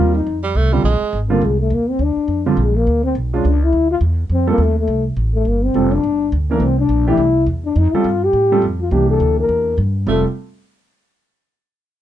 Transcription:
0.00 0.25 D#2 medium
0.00 0.13 G3 medium
0.00 0.13 C4 medium
0.00 0.13 F4 loud
0.00 0.13 F4 medium
0.00 0.13 A#4 medium
0.15 0.42 D#4 medium
0.27 0.55 F2 medium
0.43 0.58 G3 medium
0.55 0.83 C2 medium
0.55 0.74 A3 loud
0.72 0.83 D3 medium
0.72 0.84 G3 medium
0.72 0.83 G3 medium
0.72 0.83 C4 medium
0.72 0.83 F4 medium
0.84 1.00 A#1 medium
0.84 1.19 G#3 medium
1.01 muted upright bass stroke soft
1.13 1.41 G#1 medium
1.30 1.41 D3 medium
1.30 1.41 G3 medium
1.30 1.46 A#3 medium
1.30 1.41 C4 medium
1.30 1.41 F4 medium
1.41 1.70 C2 medium
1.41 1.59 G#3 medium
1.60 1.76 A3 medium
1.70 1.98 D#2 medium
1.70 1.91 A#3 medium
1.90 2.03 C4 medium
1.99 2.15 D2 medium
1.99 2.47 D4 medium
2.16 muted upright bass stroke soft
2.28 2.56 F2 medium
2.46 2.56 D3 medium
2.46 2.56 G3 medium
2.46 2.56 C4 medium
2.46 2.56 F4 medium
2.57 2.85 A#1 medium
2.61 2.77 G#3 medium
2.76 3.03 A#3 medium
2.87 3.14 D2 medium
3.04 3.14 C4 medium
3.15 3.43 B1 medium
3.33 3.43 G#3 medium
3.33 3.43 C#4 medium
3.33 3.43 D4 medium
3.33 3.43 F4 medium
3.45 3.72 C#2 medium
3.45 3.65 D4 medium
3.63 3.90 E4 medium
3.73 4.00 D2 medium
3.91 3.98 F4 medium
4.01 4.29 E2 medium
4.29 4.57 F2 medium
4.29 4.48 C4 medium
4.47 4.58 G3 medium
4.47 4.63 A#3 medium
4.47 4.58 C4 medium
4.47 4.58 F4 medium
4.47 4.58 A4 medium
4.58 4.86 D#2 medium
4.58 4.77 A3 medium
4.79 5.05 A3 medium
4.88 5.16 C2 medium
5.17 5.44 A1 medium
5.34 5.49 A3 medium
5.45 5.73 G1 medium
5.45 5.67 A#3 medium
5.65 5.95 C4 medium
5.74 6.02 F1 medium
5.74 5.90 G3 medium
5.74 5.91 C4 medium
5.74 5.91 F4 medium
5.74 5.90 A4 medium
5.93 6.33 D4 medium
6.04 6.32 G1 medium
6.32 6.59 D2 medium
6.51 6.61 E3 medium
6.51 6.61 A3 medium
6.51 6.64 A#3 medium
6.51 6.61 D4 medium
6.51 6.61 A#4 medium
6.60 6.88 C2 medium
6.60 6.78 C4 medium
6.79 7.05 D4 medium
6.89 7.17 A#1 medium
7.07 7.18 E3 medium
7.07 7.18 A3 medium
7.07 7.18 D4 medium
7.07 7.46 E4 loud
7.07 7.18 G4 medium
7.17 7.46 C2 medium
7.46 7.75 E2 medium
7.65 7.79 D4 medium
7.76 7.92 F2 medium
7.76 7.96 D#4 medium
7.93 8.05 G3 medium
7.93 8.05 C4 medium
7.93 8.26 F4 medium
7.93 8.05 F4 medium
7.93 8.05 A4 medium
7.93 muted upright bass stroke soft
8.04 8.33 G2 medium
8.24 8.64 G4 loud
8.33 8.61 A2 medium
8.52 8.62 G3 medium
8.52 8.63 C4 medium
8.52 8.62 F4 medium
8.52 8.63 A4 medium
8.62 8.91 F2 medium
8.81 8.95 F4 medium
8.91 9.19 C2 medium
8.91 9.71 E3 medium
8.91 9.72 A#3 medium
8.91 9.72 D4 medium
8.91 9.72 G4 medium
8.91 9.09 G4 medium
9.10 9.37 A4 medium
9.20 9.48 D2 medium
9.40 9.77 A#4 medium
9.49 9.77 E2 medium
9.78 10.06 G2 medium
10.07 10.23 F1 medium
10.07 10.23 G3 medium
10.07 10.24 A3 medium
10.07 10.23 C4 medium
10.07 10.23 F4 medium
10.07 10.23 A4 medium
10.07 10.25 A4 medium

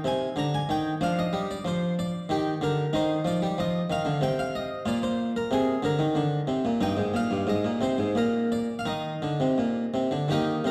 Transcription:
0.00 0.97 D#4 soft
0.04 0.28 C3 medium
0.04 0.33 G#5 loud
0.36 0.59 D3 medium
0.36 0.53 A#5 loud
0.54 0.69 G#5 medium
0.69 0.92 D#3 medium
0.69 0.97 G5 loud
1.01 1.24 F3 medium
1.01 2.25 D4 soft
1.01 1.18 F5 loud
1.19 1.45 D#5 loud
1.33 1.56 G3 medium
1.51 1.66 D5 medium
1.65 2.11 F3 medium
1.65 1.93 C5 loud
1.99 2.30 D5 loud
2.29 2.52 D#3 medium
2.29 2.57 G4 medium
2.61 2.84 D3 medium
2.61 2.89 A#4 loud
2.93 3.16 D#3 medium
2.93 4.17 D#4 medium
2.93 3.21 C5 loud
3.25 3.40 F3 medium
3.25 3.58 D5 loud
3.42 3.57 G3 medium
3.58 3.81 F3 medium
3.58 3.90 D#5 loud
3.90 4.04 D#3 medium
3.90 4.22 F5 loud
4.05 4.20 D3 medium
4.21 4.68 C3 medium
4.21 4.38 G5 loud
4.39 4.54 F5 loud
4.55 4.82 D#5 loud
4.86 5.32 A#2 medium
4.86 6.77 F4 medium
4.86 5.03 D5 loud
5.03 5.30 C5 loud
5.36 5.51 A#4 medium
5.51 5.74 C3 medium
5.51 5.79 G#4 medium
5.83 5.98 D3 medium
5.83 6.17 A#4 loud
5.99 6.15 D#3 medium
6.15 6.39 D3 medium
6.47 6.63 C3 medium
6.65 6.80 A#2 medium
6.81 6.96 G2 medium
6.81 7.43 D#4 soft
6.81 7.15 G5 loud
6.97 7.13 G#2 medium
7.14 7.29 A#2 medium
7.14 7.43 F5 loud
7.31 7.46 G2 medium
7.47 7.63 G#2 medium
7.47 7.77 D#5 loud
7.64 7.80 A#2 medium
7.81 7.97 C3 medium
7.81 8.16 C5 loud
7.98 8.15 G#2 medium
8.15 8.66 A#2 medium
8.15 8.51 A#4 medium
8.52 8.75 D5 medium
8.79 8.86 F5 medium
8.85 9.12 D#3 medium
8.85 10.31 D#4 soft
8.85 10.66 D#5 medium
9.22 9.39 D3 medium
9.40 9.57 C3 medium
9.58 9.84 A#2 medium
9.94 10.10 C3 medium
10.11 10.28 D3 medium
10.28 10.54 D#3 medium
10.28 10.64 A#3 medium
10.28 10.64 D#4 medium
10.28 10.60 G4 medium
10.64 10.71 C3 medium
10.64 10.71 A#4 medium

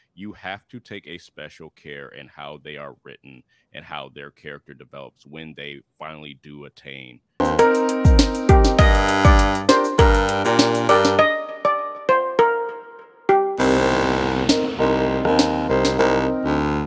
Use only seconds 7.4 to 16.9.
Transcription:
7.40 7.56 D#2 loud
7.44 shaker medium
7.58 8.01 C4 loud
7.58 8.01 D#4 medium
7.58 8.02 A#4 loud
7.58 8.01 A#4 loud
7.58 closed hi-hat medium
7.58 shaker medium
7.75 closed hi-hat medium
7.75 shaker medium
7.89 closed hi-hat medium
8.05 8.45 C4 medium
8.05 8.46 D#4 medium
8.05 8.46 A#4 medium
8.05 kick medium
8.05 shaker medium
8.19 snare loud
8.19 closed hi-hat medium
8.19 shaker medium
8.35 closed hi-hat medium
8.35 shaker medium
8.49 8.76 C4 medium
8.49 8.77 D#4 medium
8.49 8.61 G4 medium
8.49 8.77 A#4 medium
8.49 kick loud
8.49 closed hi-hat medium
8.64 snare medium
8.64 shaker medium
8.78 9.65 G2 loud
8.78 9.34 D4 medium
8.78 9.34 G4 medium
8.78 9.34 A#4 loud
8.78 8.91 D#5 loud
8.78 kick loud
8.78 closed hi-hat medium
8.78 shaker medium
8.95 closed hi-hat medium
8.95 shaker soft
9.09 closed hi-hat medium
9.09 shaker medium
9.25 9.35 D5 medium
9.25 kick loud
9.25 shaker medium
9.39 closed hi-hat medium
9.39 shaker medium
9.55 closed hi-hat medium
9.55 shaker soft
9.68 9.83 D4 medium
9.68 9.83 G4 medium
9.68 9.83 A#4 medium
9.68 9.81 C5 medium
9.68 snare loud
9.68 closed hi-hat medium
9.84 shaker medium
9.98 10.40 G2 loud
9.98 10.41 D4 loud
9.98 10.41 G4 medium
9.98 10.42 A#4 loud
9.98 10.41 A#4 loud
9.98 kick medium
9.98 closed hi-hat medium
9.98 shaker medium
10.14 closed hi-hat medium
10.14 shaker medium
10.29 closed hi-hat medium
10.44 10.84 A#2 loud
10.44 10.85 D4 medium
10.44 10.85 G4 medium
10.44 10.86 A#4 medium
10.44 shaker medium
10.59 snare loud
10.59 closed hi-hat medium
10.59 shaker medium
10.75 closed hi-hat medium
10.75 shaker medium
10.89 11.16 G2 loud
10.89 11.16 D4 medium
10.89 11.17 G4 medium
10.89 11.17 A#4 medium
10.89 11.01 D5 medium
10.89 closed hi-hat medium
11.05 snare medium
11.05 shaker medium
11.19 11.31 D#5 loud
11.65 11.76 D5 medium
12.09 12.21 C5 medium
12.39 12.82 A#4 loud
13.29 13.41 G4 medium
13.59 14.45 C2 loud
13.59 14.14 C4 medium
13.59 14.14 D#4 medium
13.59 14.15 A#4 medium
13.59 downlifter medium
14.49 14.63 C4 medium
14.49 14.63 D#4 medium
14.49 14.63 A#4 medium
14.49 snare loud
14.79 15.20 C2 medium
14.79 15.21 C4 medium
14.79 15.21 D#4 medium
14.79 15.21 A#4 loud
15.24 15.64 D#2 medium
15.24 15.65 C4 medium
15.24 15.65 D#4 medium
15.24 15.66 A#4 medium
15.24 cross-stick medium
15.39 snare medium
15.68 15.96 C2 medium
15.68 15.96 C4 medium
15.68 15.97 D#4 medium
15.68 15.97 A#4 medium
15.85 snare medium
15.98 16.26 C2 loud
15.98 16.54 C4 medium
15.98 16.54 D#4 medium
15.98 16.54 A#4 medium
16.45 16.84 D2 medium

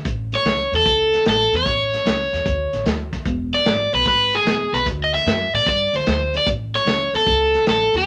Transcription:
0.05 0.34 A1 medium
0.05 kick loud
0.05 closed hi-hat medium
0.32 0.75 C#5 loud
0.32 snare soft
0.32 closed hi-hat medium
0.45 0.65 C#2 medium
0.45 snare medium
0.45 closed hi-hat medium
0.72 0.82 E2 medium
0.72 1.24 A4 loud
0.72 snare soft
0.72 closed hi-hat medium
0.85 1.14 C#2 medium
0.85 kick loud
0.85 closed hi-hat medium
1.13 snare soft
1.13 closed hi-hat medium
1.26 1.45 A1 medium
1.26 1.56 A4 medium
1.26 snare loud
1.26 closed hi-hat medium
1.52 1.62 E2 medium
1.52 snare soft
1.52 closed hi-hat medium
1.57 2.84 C#5 loud
1.66 1.95 A1 medium
1.66 kick loud
1.66 snare soft
1.66 closed hi-hat medium
1.94 snare soft
1.94 closed hi-hat medium
2.06 2.25 C#2 loud
2.06 snare loud
2.06 closed hi-hat medium
2.33 2.42 E2 medium
2.33 snare soft
2.33 closed hi-hat medium
2.46 2.65 D2 medium
2.46 kick loud
2.46 closed hi-hat medium
2.73 2.82 A1 medium
2.73 snare soft
2.73 closed hi-hat medium
2.86 3.14 D2 medium
2.86 snare loud
2.86 closed hi-hat medium
3.13 kick medium
3.13 snare soft
3.13 closed hi-hat medium
3.25 3.54 E1 medium
3.25 kick loud
3.25 closed hi-hat medium
3.53 3.94 D5 medium
3.53 snare soft
3.53 closed hi-hat medium
3.66 3.85 G#1 medium
3.66 snare loud
3.66 closed hi-hat medium
3.93 4.02 B1 medium
3.93 4.06 B4 loud
3.93 snare soft
3.93 closed hi-hat medium
4.06 4.35 G#1 medium
4.06 4.35 B4 medium
4.06 kick loud
4.06 snare soft
4.06 closed hi-hat medium
4.33 4.75 G#4 medium
4.33 snare soft
4.33 closed hi-hat medium
4.45 4.65 E1 medium
4.45 snare loud
4.45 closed hi-hat medium
4.73 4.86 B1 medium
4.73 4.86 B4 medium
4.73 snare soft
4.73 closed hi-hat medium
4.86 5.15 D2 medium
4.86 kick medium
4.86 snare soft
4.86 closed hi-hat medium
5.04 5.14 D#5 medium
5.14 5.55 E5 loud
5.14 snare soft
5.14 closed hi-hat medium
5.26 5.46 F#2 loud
5.26 snare loud
5.26 closed hi-hat medium
5.54 5.63 A2 medium
5.54 5.68 D5 loud
5.54 snare soft
5.54 closed hi-hat medium
5.66 5.86 G2 medium
5.66 5.96 D5 medium
5.66 kick loud
5.66 snare soft
5.66 closed hi-hat medium
5.93 6.03 D2 medium
5.93 6.36 C5 loud
5.93 snare soft
5.93 closed hi-hat medium
6.06 6.35 D2 medium
6.06 snare loud
6.06 closed hi-hat medium
6.34 6.48 D5 loud
6.34 snare soft
6.34 closed hi-hat medium
6.46 6.75 A1 medium
6.46 kick loud
6.46 closed hi-hat medium
6.74 7.16 C#5 medium
6.74 snare soft
6.74 closed hi-hat medium
6.86 7.06 C#2 medium
6.86 snare loud
6.86 closed hi-hat medium
7.13 7.23 E2 medium
7.13 7.64 A4 loud
7.13 snare soft
7.13 closed hi-hat medium
7.26 7.55 C#2 medium
7.26 kick loud
7.26 closed hi-hat medium
7.54 snare soft
7.54 closed hi-hat medium
7.66 7.86 A1 medium
7.66 snare loud
7.66 closed hi-hat medium
7.71 7.97 A4 medium
7.94 8.03 E2 medium
7.94 8.06 G#4 medium
7.94 snare soft
7.94 closed hi-hat medium

